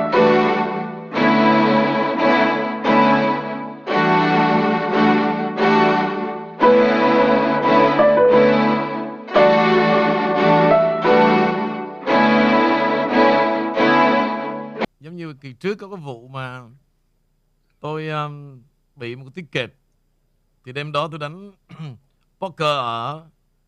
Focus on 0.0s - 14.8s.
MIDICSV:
0, 0, Header, 1, 3, 480
1, 0, Start_track
1, 0, Key_signature, 2, "minor"
1, 0, Tempo, 681818
1, 822, Time_signature, 4, 2, 24, 8
1, 10453, End_track
2, 0, Start_track
2, 0, Title_t, "Upright piano"
2, 0, Program_c, 0, 0
2, 0, Note_on_c, 0, 76, 94
2, 75, Note_off_c, 0, 76, 0
2, 94, Note_on_c, 0, 71, 80
2, 313, Note_off_c, 0, 71, 0
2, 4664, Note_on_c, 0, 71, 96
2, 5595, Note_off_c, 0, 71, 0
2, 5624, Note_on_c, 0, 74, 89
2, 5740, Note_off_c, 0, 74, 0
2, 5750, Note_on_c, 0, 71, 82
2, 5850, Note_off_c, 0, 71, 0
2, 5863, Note_on_c, 0, 71, 74
2, 6078, Note_off_c, 0, 71, 0
2, 6587, Note_on_c, 0, 74, 92
2, 7516, Note_off_c, 0, 74, 0
2, 7538, Note_on_c, 0, 76, 93
2, 7756, Note_off_c, 0, 76, 0
2, 7776, Note_on_c, 0, 71, 76
2, 7995, Note_off_c, 0, 71, 0
2, 10453, End_track
3, 0, Start_track
3, 0, Title_t, "String section"
3, 0, Program_c, 1, 48
3, 91, Note_on_c, 1, 52, 105
3, 96, Note_on_c, 1, 55, 99
3, 100, Note_on_c, 1, 57, 96
3, 104, Note_on_c, 1, 62, 92
3, 109, Note_on_c, 1, 66, 112
3, 541, Note_off_c, 1, 52, 0
3, 544, Note_off_c, 1, 55, 0
3, 546, Note_off_c, 1, 57, 0
3, 548, Note_off_c, 1, 62, 0
3, 550, Note_off_c, 1, 66, 0
3, 809, Note_on_c, 1, 50, 106
3, 813, Note_on_c, 1, 57, 94
3, 818, Note_on_c, 1, 59, 92
3, 822, Note_on_c, 1, 61, 96
3, 827, Note_on_c, 1, 64, 113
3, 1483, Note_off_c, 1, 50, 0
3, 1485, Note_off_c, 1, 57, 0
3, 1487, Note_off_c, 1, 59, 0
3, 1490, Note_off_c, 1, 61, 0
3, 1492, Note_off_c, 1, 64, 0
3, 1529, Note_on_c, 1, 50, 101
3, 1534, Note_on_c, 1, 57, 88
3, 1538, Note_on_c, 1, 59, 85
3, 1542, Note_on_c, 1, 61, 86
3, 1546, Note_on_c, 1, 64, 113
3, 1874, Note_off_c, 1, 50, 0
3, 1877, Note_off_c, 1, 57, 0
3, 1879, Note_off_c, 1, 59, 0
3, 1881, Note_off_c, 1, 61, 0
3, 1883, Note_off_c, 1, 64, 0
3, 2001, Note_on_c, 1, 50, 101
3, 2006, Note_on_c, 1, 57, 97
3, 2011, Note_on_c, 1, 59, 87
3, 2015, Note_on_c, 1, 61, 91
3, 2020, Note_on_c, 1, 64, 108
3, 2457, Note_off_c, 1, 50, 0
3, 2459, Note_off_c, 1, 57, 0
3, 2461, Note_off_c, 1, 59, 0
3, 2464, Note_off_c, 1, 61, 0
3, 2466, Note_off_c, 1, 64, 0
3, 2733, Note_on_c, 1, 52, 103
3, 2739, Note_on_c, 1, 55, 92
3, 2742, Note_on_c, 1, 57, 93
3, 2747, Note_on_c, 1, 62, 97
3, 2750, Note_on_c, 1, 66, 112
3, 3405, Note_off_c, 1, 52, 0
3, 3408, Note_off_c, 1, 55, 0
3, 3409, Note_off_c, 1, 57, 0
3, 3412, Note_off_c, 1, 62, 0
3, 3413, Note_off_c, 1, 66, 0
3, 3453, Note_on_c, 1, 52, 98
3, 3456, Note_on_c, 1, 55, 94
3, 3460, Note_on_c, 1, 57, 93
3, 3466, Note_on_c, 1, 62, 89
3, 3470, Note_on_c, 1, 66, 102
3, 3796, Note_off_c, 1, 52, 0
3, 3798, Note_off_c, 1, 55, 0
3, 3800, Note_off_c, 1, 57, 0
3, 3803, Note_off_c, 1, 62, 0
3, 3805, Note_off_c, 1, 66, 0
3, 3930, Note_on_c, 1, 52, 103
3, 3935, Note_on_c, 1, 55, 96
3, 3939, Note_on_c, 1, 57, 93
3, 3944, Note_on_c, 1, 62, 93
3, 3949, Note_on_c, 1, 66, 113
3, 4381, Note_off_c, 1, 52, 0
3, 4383, Note_off_c, 1, 55, 0
3, 4385, Note_off_c, 1, 57, 0
3, 4388, Note_off_c, 1, 62, 0
3, 4390, Note_off_c, 1, 66, 0
3, 4648, Note_on_c, 1, 50, 100
3, 4653, Note_on_c, 1, 57, 91
3, 4657, Note_on_c, 1, 59, 94
3, 4662, Note_on_c, 1, 61, 92
3, 4667, Note_on_c, 1, 64, 108
3, 5322, Note_off_c, 1, 50, 0
3, 5325, Note_off_c, 1, 57, 0
3, 5327, Note_off_c, 1, 59, 0
3, 5329, Note_off_c, 1, 61, 0
3, 5332, Note_off_c, 1, 64, 0
3, 5371, Note_on_c, 1, 50, 100
3, 5375, Note_on_c, 1, 57, 87
3, 5379, Note_on_c, 1, 59, 86
3, 5383, Note_on_c, 1, 61, 90
3, 5388, Note_on_c, 1, 64, 105
3, 5715, Note_off_c, 1, 50, 0
3, 5717, Note_off_c, 1, 57, 0
3, 5719, Note_off_c, 1, 59, 0
3, 5721, Note_off_c, 1, 61, 0
3, 5724, Note_off_c, 1, 64, 0
3, 5841, Note_on_c, 1, 50, 96
3, 5845, Note_on_c, 1, 57, 99
3, 5850, Note_on_c, 1, 59, 90
3, 5854, Note_on_c, 1, 61, 88
3, 5858, Note_on_c, 1, 64, 104
3, 6296, Note_off_c, 1, 50, 0
3, 6298, Note_off_c, 1, 57, 0
3, 6301, Note_off_c, 1, 59, 0
3, 6303, Note_off_c, 1, 61, 0
3, 6305, Note_off_c, 1, 64, 0
3, 6574, Note_on_c, 1, 52, 99
3, 6577, Note_on_c, 1, 55, 91
3, 6582, Note_on_c, 1, 57, 91
3, 6586, Note_on_c, 1, 62, 98
3, 6591, Note_on_c, 1, 66, 120
3, 7245, Note_off_c, 1, 52, 0
3, 7247, Note_off_c, 1, 55, 0
3, 7249, Note_off_c, 1, 57, 0
3, 7251, Note_off_c, 1, 62, 0
3, 7254, Note_off_c, 1, 66, 0
3, 7291, Note_on_c, 1, 52, 99
3, 7296, Note_on_c, 1, 55, 95
3, 7301, Note_on_c, 1, 57, 92
3, 7305, Note_on_c, 1, 62, 91
3, 7310, Note_on_c, 1, 66, 98
3, 7636, Note_off_c, 1, 52, 0
3, 7638, Note_off_c, 1, 55, 0
3, 7640, Note_off_c, 1, 57, 0
3, 7642, Note_off_c, 1, 62, 0
3, 7645, Note_off_c, 1, 66, 0
3, 7769, Note_on_c, 1, 52, 101
3, 7772, Note_on_c, 1, 55, 100
3, 7777, Note_on_c, 1, 57, 97
3, 7782, Note_on_c, 1, 62, 96
3, 7786, Note_on_c, 1, 66, 111
3, 8220, Note_off_c, 1, 52, 0
3, 8222, Note_off_c, 1, 55, 0
3, 8224, Note_off_c, 1, 57, 0
3, 8227, Note_off_c, 1, 62, 0
3, 8229, Note_off_c, 1, 66, 0
3, 8490, Note_on_c, 1, 50, 99
3, 8493, Note_on_c, 1, 57, 97
3, 8498, Note_on_c, 1, 59, 94
3, 8502, Note_on_c, 1, 61, 95
3, 8507, Note_on_c, 1, 64, 112
3, 9163, Note_off_c, 1, 50, 0
3, 9165, Note_off_c, 1, 57, 0
3, 9167, Note_off_c, 1, 59, 0
3, 9169, Note_off_c, 1, 61, 0
3, 9172, Note_off_c, 1, 64, 0
3, 9210, Note_on_c, 1, 50, 97
3, 9215, Note_on_c, 1, 57, 86
3, 9219, Note_on_c, 1, 59, 88
3, 9224, Note_on_c, 1, 61, 89
3, 9228, Note_on_c, 1, 64, 110
3, 9555, Note_off_c, 1, 50, 0
3, 9557, Note_off_c, 1, 57, 0
3, 9559, Note_off_c, 1, 59, 0
3, 9562, Note_off_c, 1, 61, 0
3, 9564, Note_off_c, 1, 64, 0
3, 9681, Note_on_c, 1, 50, 98
3, 9684, Note_on_c, 1, 57, 93
3, 9689, Note_on_c, 1, 59, 89
3, 9693, Note_on_c, 1, 61, 89
3, 9698, Note_on_c, 1, 64, 108
3, 10136, Note_off_c, 1, 50, 0
3, 10138, Note_off_c, 1, 57, 0
3, 10140, Note_off_c, 1, 59, 0
3, 10142, Note_off_c, 1, 61, 0
3, 10145, Note_off_c, 1, 64, 0
3, 10414, Note_on_c, 1, 52, 104
3, 10419, Note_on_c, 1, 55, 93
3, 10423, Note_on_c, 1, 57, 95
3, 10428, Note_on_c, 1, 62, 95
3, 10453, Note_off_c, 1, 52, 0
3, 10453, Note_off_c, 1, 55, 0
3, 10453, Note_off_c, 1, 57, 0
3, 10453, Note_off_c, 1, 62, 0
3, 10453, End_track
0, 0, End_of_file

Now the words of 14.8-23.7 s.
Giống như kỳ trước có cái vụ mà tôi um, bị một cái ticket. Thì đêm đó tôi đánh poker ở